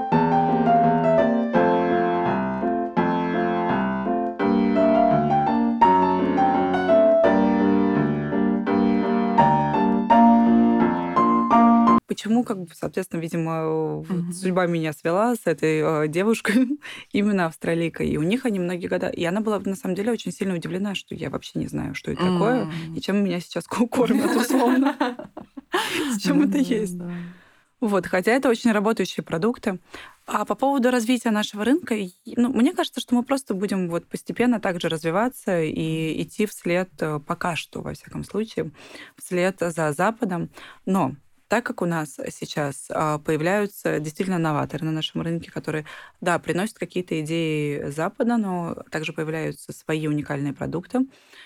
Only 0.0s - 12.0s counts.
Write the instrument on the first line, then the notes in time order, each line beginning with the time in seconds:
upright piano
Already playing: G5
0.12 E2 A5
0.32 G5
0.48 A#3 C4 G4
0.66 F5
0.83 E2
1.04 E5
1.18 A#3 C4 G4 D5
1.53 F2 A3 F4 A4 C5
1.90 A3 C4 F4
2.25 C2
2.61 A3 C4 F4
2.97 F2 A3
3.33 A3 C4 F4
3.69 C2
4.05 A3 C4 F4
4.39 G2 A#3
4.76 A#3 D4 E5
4.94 F5
5.11 D2
5.30 G5
5.46 A#3 D4 A5
5.81 F#2 A#5
6.02 A5
6.18 A3 C4 D4
6.37 G5
6.54 F#2
6.74 F#5
6.88 A3 C4 D4 E5
7.24 G2 A#3 G4 A#4 D5
7.60 G3 A#3 D4
7.95 D2
8.31 G3 A#3 D4
8.67 G2 A#3
9.02 G3 A#3 D4
9.38 D2 D5 G5 A#5
9.74 G3 A#3 D4 A5
10.10 A#2 D4 D5 F5 A#5
10.45 F3 A#3 D4
10.80 F2
11.16 F3 A#3 D4 C6
11.51 A#2 D4 F5 A#5 D6
11.87 F3 A#3 D4 C6